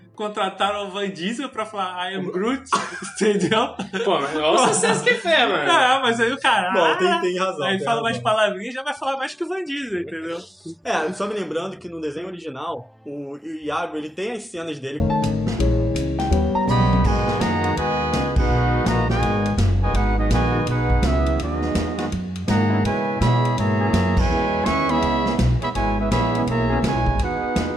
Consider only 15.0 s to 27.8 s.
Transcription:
Already playing: D#3 A3 C#4
15.10 A5, muted upright bass stroke
15.22 A1, hi-hat pedal, ride
15.47 snare
15.58 A#1 E3 G#3 C#4, ride
15.95 C#2, hi-hat pedal, ride
16.19 G5, snare, ride
16.30 D#2 G3 B3 C#4, ride
16.54 A#5, muted upright bass stroke
16.65 B1 C#3 G3 B3, hi-hat pedal
16.69 G4 C#5 D#5 B5
16.80 high tom
16.93 high tom
17.03 G#2 B2 D#3 G#3 F#4 B4 D#5 G#5, kick, crash
17.27 snare
17.39 F#2 D#3 F#3 A#3 G#4 D#5 F#5 A#5, snare, hi-hat pedal, ride
17.63 D#3 G#3 B3 F#4, ride
17.76 D#2 B2 D#3 G#3 F#4 B4 D#5 G#5, ride
18.13 C#2, snare, hi-hat pedal, ride
18.36 B3 D#4 F#4 G#4 B4 F#5, kick, crash
18.48 B1 D#3 G#3 B3 F#4
18.85 A#1 A#3 F#4 B4 D#5 A#5, snare, hi-hat pedal, ride
19.08 B2 D#3 G#3 F#4 B4 D#5 G#5, snare
19.22 G#1, ride
19.46 ride
19.57 F#1, snare, hi-hat pedal, ride
19.83 B2 D#3 G#3 F#4 B4 D#5 G#5
19.93 G#1 B3 D#4 F#4 G#4 B4 F#5, ride
20.17 F#3 B3 D#4 F#4 G#4 D#5
20.30 A#1 D#3 G#3 B3 F#4 B4 D#5 G#5, snare, hi-hat pedal, ride
20.51 D#3 G#3 B3 F#4
20.66 B1 B3 D#4 F#4, ride
20.70 D#4 G#4 B4 F#5
20.90 kick
21.02 C#2 F#3 B3 E4 F#4 E5, snare, hi-hat pedal, ride
21.06 G#4
21.26 ride
21.38 D#2 F#3 B3 D#4 F#4 G#4, ride
21.42 D#5
21.62 snare
21.75 E2, snare, hi-hat pedal, ride
21.97 D#3 G#3 B3 F#4, snare, ride
22.12 F#2, ride
22.35 ride
22.48 G#2 D#3 F#3 A#3 G#4 D#5 F#5 A#5, snare, hi-hat pedal, ride
22.70 E3 B3 C#4 E4
22.84 B2 C#3 E3 G#3 E4 B4 C#5 G#5, ride
23.21 B2 E3 G#3 B3 G#4 C#5 E5 B5, snare, hi-hat pedal, ride
23.45 ride
23.57 G#2 B2 E3 A#3 G#4 C#5 E5 A#5, ride
23.81 E3 B3 C#4 G#4
23.93 F#2, snare, hi-hat pedal, ride
24.17 B2 E3 G#3 E4 B4 C#5 G#5, kick, crash
24.29 E2 E3 B3 C#4 G#4
24.65 D#2 E3 G#3 C#4 B4 E5 G#5 C#6, snare, hi-hat pedal, ride
24.89 E3 G#3 B3 C#4 G#4 C#5 E5 B5, ride
25.02 C#2, ride
25.26 snare
25.39 B1, snare, hi-hat pedal, ride
25.61 E3 G#3 B3 G#4 C#5 E5 B5, muted upright bass stroke, ride
25.75 G#1 B2 E3 G#3 E4 B4 C#5 G#5, ride
25.99 G#3 B3 C#4 E4 G#4 B4 E5
26.10 A#1 E3 G#3 B3 G#4 C#5 E5 B5, snare, hi-hat pedal, ride
26.35 E3 B3 C#4 G#4, ride
26.47 B1 B2 E3 A#3 G#4 C#5 E5 A#5, ride
26.70 E3 B3 C#4 G#4
26.82 C#2 B2 E3 G#3, snare, hi-hat pedal, ride
26.86 E4 B4 C#5 G#5
26.94 B1
27.06 G#1, kick
27.18 D#2 G#4, ride
27.23 B3 D#4 F#4 B4 F#5
27.42 muted upright bass stroke
27.56 E2, snare, hi-hat pedal, ride

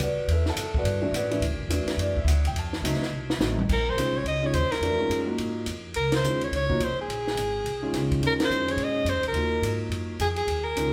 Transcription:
0.00 D2 F#4 B4 D5 F#5
0.18 muted upright bass stroke
0.28 E2 E5, ride
0.32 E4 A4 B4
0.46 A4 E5 A5, snare
0.50 F#5
0.56 F#2, hi-hat pedal, ride
0.74 F#4 B4 D5 F#5, kick
0.84 G2, ride
1.02 E3 A3 D4 F#4
1.12 A2 F#5, hi-hat pedal, ride
1.16 F#4 B4 D5
1.31 E3 A3 D4 E4, ride
1.40 D2, ride
1.50 A1
1.59 G1
1.68 E2 E3 A3 D4 F#4, hi-hat pedal, ride
1.86 muted upright bass stroke, snare, ride
1.97 F#2 D5, ride
2.17 E5, kick
2.25 D2 F#5, hi-hat pedal, ride
2.45 G5, ride
2.53 F2, ride
2.58 A5
2.73 snare
2.82 C#2 F#3 A3 C4 D#4, hi-hat pedal, ride
2.94 snare
2.99 muted upright bass stroke, snare
3.10 C2
3.30 snare
3.39 A1 F#3 A3 C4 D#4, snare, hi-hat pedal
3.59 mid tom
3.69 A#1 A#4, kick, crash
3.89 C5
3.96 C2 D#3 G#3 C#4 F4, hi-hat pedal, ride
4.17 C#5
4.24 C#2 D#5, ride
4.42 D#3 G#3 C#4 F4 C#5
4.53 D#2 C5, hi-hat pedal, ride
4.72 A#4, snare, ride
4.81 F2 E3 A3 D4 F#4, ride
4.98 D#3 G#3 C#4 F4
5.09 F#2, hi-hat pedal, ride
5.26 A#3 D#4 F4 F#4
5.38 G#2, ride
5.66 F2, hi-hat pedal, ride
5.94 C#2 A#4, ride
6.12 C5, snare, ride
6.24 D#2 D#3 G#3 C#4 F4, hi-hat pedal
6.41 C#5, ride
6.51 C#2, ride
6.56 C#5
6.69 F3 A#3 D#4 F#4, kick
6.80 C2, hi-hat pedal, ride
6.84 C5
7.01 G#4
7.08 A#1, ride
7.27 snare
7.36 G#1, hi-hat pedal, ride
7.64 C2, ride
7.82 D#3 G#3 C#4 F4
7.93 C#2, snare, hi-hat pedal, ride
8.11 kick, ride
8.20 D#2 D#3 G#3 C#4 F4, ride
8.27 A#4
8.40 snare, ride
8.44 C5
8.50 F2, hi-hat pedal
8.67 D#3 G#3 C#4 G#4, ride
8.72 C#5
8.77 A#2, ride
8.84 D#5
9.05 F#2, hi-hat pedal, ride
9.09 C5
9.15 D#2
9.23 C#2, ride
9.28 A#4
9.32 D#2 A#3 D#4 F4 F#4, ride
9.62 G#2, hi-hat pedal, ride
9.89 F#2, ride
10.20 F2 G#4, hi-hat pedal, ride
10.36 G#4, ride
10.47 D#2, ride
10.64 A#4
10.76 C#2 D#3 G#3 C#4 F4, hi-hat pedal, ride

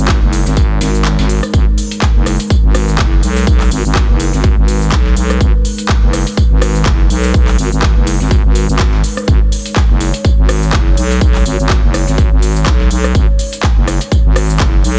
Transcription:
Already playing: G#1 G#3 D#4 A#4 C#5
0.08 kick, snare, clap, tambourine, shaker
0.22 F#1
0.33 open hi-hat, tambourine, shaker
0.46 G#1, snare, shaker
0.57 kick, tambourine, shaker
0.81 G#1, snare, open hi-hat, tambourine, shaker
0.95 shaker
1.05 snare, clap, tambourine, shaker
1.19 G#1, snare, tambourine
1.29 open hi-hat, shaker
1.43 cross-stick, tambourine, shaker
1.54 G#1 B4, kick, tambourine, shaker
1.78 open hi-hat, tambourine, shaker
1.91 closed hi-hat, shaker
2.02 kick, snare, clap, tambourine, shaker
2.15 F#1
2.26 cross-stick, open hi-hat, tambourine, shaker
2.40 closed hi-hat, shaker
2.50 kick, tambourine, shaker
2.64 G#1
2.75 cross-stick, open hi-hat, tambourine, shaker
2.88 shaker
2.99 F#1, kick, snare, clap, tambourine, shaker
3.23 B1, open hi-hat, tambourine, shaker
3.36 snare, open hi-hat, shaker
3.47 B1, kick, tambourine, shaker
3.60 snare, clap, open hi-hat
3.71 G#1, open hi-hat, tambourine, shaker
3.85 G#1, shaker
3.95 kick, snare, clap, tambourine, shaker
4.09 F#1
4.20 open hi-hat, tambourine, shaker
4.33 G#1, snare, shaker
4.44 kick, tambourine, shaker
4.57 G#1
4.68 open hi-hat, tambourine, shaker
4.82 shaker
4.92 B1, kick, snare, clap, tambourine, shaker
5.06 snare
5.16 B1, open hi-hat, tambourine, shaker
5.30 cross-stick, shaker
5.41 G#1, kick, tambourine, shaker
5.65 open hi-hat, tambourine, shaker
5.78 closed hi-hat, shaker
5.89 kick, snare, clap, tambourine, shaker
6.03 F#1
6.13 cross-stick, open hi-hat, tambourine, shaker
6.27 closed hi-hat, shaker
6.37 kick, tambourine, shaker
6.51 G#1
6.62 cross-stick, open hi-hat, tambourine, shaker
6.76 shaker
6.86 F#1, kick, snare, clap, tambourine, shaker
7.10 B1, open hi-hat, tambourine, shaker
7.24 snare, open hi-hat, shaker
7.34 B1, kick, tambourine, shaker
7.48 snare, clap, open hi-hat
7.58 G#1, open hi-hat, tambourine, shaker
7.72 G#1, shaker
7.82 kick, snare, clap, tambourine, shaker
7.96 F#1
8.07 open hi-hat, tambourine, shaker
8.20 G#1, snare, shaker
8.31 kick, tambourine, shaker
8.44 G#1
8.55 open hi-hat, tambourine, shaker
8.69 G#1, shaker
8.79 kick, snare, clap, tambourine, shaker
8.93 snare
9.04 open hi-hat, tambourine, shaker
9.17 cross-stick, shaker
9.28 G#1 C#5, kick, tambourine, shaker
9.52 open hi-hat, tambourine, shaker
9.66 closed hi-hat, shaker
9.76 kick, snare, clap, tambourine, shaker
9.90 F#1
10.00 open hi-hat, tambourine, shaker
10.14 closed hi-hat, shaker
10.25 kick, tambourine, shaker
10.38 G#1
10.49 cross-stick, open hi-hat, tambourine, shaker
10.63 shaker
10.73 F#1, kick, snare, clap, tambourine, shaker
10.97 B1, open hi-hat, tambourine, shaker
11.11 snare, open hi-hat, shaker
11.21 B1, kick, tambourine, shaker
11.35 snare, clap, open hi-hat
11.45 G#1, open hi-hat, tambourine, shaker
11.59 G#1, shaker
11.70 kick, snare, clap, tambourine, shaker
11.83 F#1
11.94 cross-stick, open hi-hat, tambourine, shaker
12.07 G#1, snare, shaker
12.18 kick, tambourine, shaker
12.32 G#1
12.42 open hi-hat, tambourine, shaker
12.56 shaker
12.66 B1, kick, snare, clap, tambourine, shaker
12.80 snare
12.91 B1, open hi-hat, tambourine, shaker
13.04 cross-stick, shaker
13.15 G#1, kick, tambourine, shaker
13.39 open hi-hat, tambourine, shaker
13.53 closed hi-hat, shaker
13.63 kick, snare, clap, tambourine, shaker
13.77 F#1
13.87 cross-stick, open hi-hat, tambourine, shaker
14.01 closed hi-hat, shaker
14.12 kick, tambourine, shaker
14.25 G#1
14.36 cross-stick, open hi-hat, tambourine, shaker
14.50 shaker
14.60 F#1, kick, snare, clap, tambourine, shaker
14.84 B1, open hi-hat, tambourine, shaker

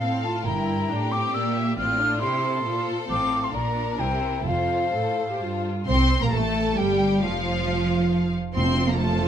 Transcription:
Already playing: A4 F5
0.01 A2 C4 F5
0.24 F4 A5
0.44 G1 G2 E4 A#4 G5 A#5
0.89 A2 D4 G4 G5
1.12 C4 D6
1.33 A#2 A#3 D5 E6
1.55 E5
1.77 A1 A2 C4 F4 D5 F6
2.00 D4
2.20 C3 E4 G4 C5 C6
2.44 A4
2.65 A#2 F4 C5
3.09 A1 A2 C4 F5 D6
3.44 C6
3.53 A#1 A#2 D4 A#4 D5 A#5
3.98 C2 C3 E4 C5 G5
4.45 F1 F2 F4 A4 C5 F5
4.94 A2 A4
5.31 G4
5.40 G2 F4
5.87 C2 C4 C5 C6
6.21 A#1 A#3 A#4 A#5
6.32 A1 A3 A4 A5
6.77 G1 G3 G4 G5
7.21 F1 F3 F4 F5
8.55 F1 F2 F3 A3 C4 F4 A4 C5 C6
8.89 A#3 A#5
9.00 A3 A5

